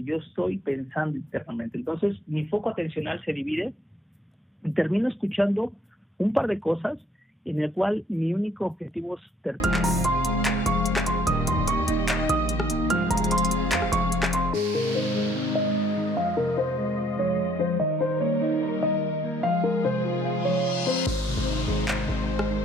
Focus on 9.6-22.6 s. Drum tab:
HH |x-----o-----x-----x-----x-----x-----x-----x-----|x-----x-----x-----x-----x-----x-----x-----x-----|x-----x-x-x-x-x-x-x-----x-----x-----x-----x-----|------------------------------------------------|
CP |---x--------------------x--------------x--------|------------------------x-----------------------|------------------------x--------------x--------|------------------------------------------------|
SD |---------------------------------------r--------|---------------------------------------r--------|---------------------------r-----------r--------|------------------------------------------------|

HH |------------------------------------------------|------------------------------------------------|------------------------------------------------|------------------------------------------------|
CP |------------------------------------------------|------------------------------------------------|------------------------------------------------|------------------------x-----------------------|
SD |------------------------------------------------|------------------------------------------------|------------------------------------------------|---------------------------------------r--------|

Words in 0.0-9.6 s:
yo estoy pensando internamente. Entonces, mi foco atencional se divide termino escuchando un par de cosas en el cual mi único objetivo es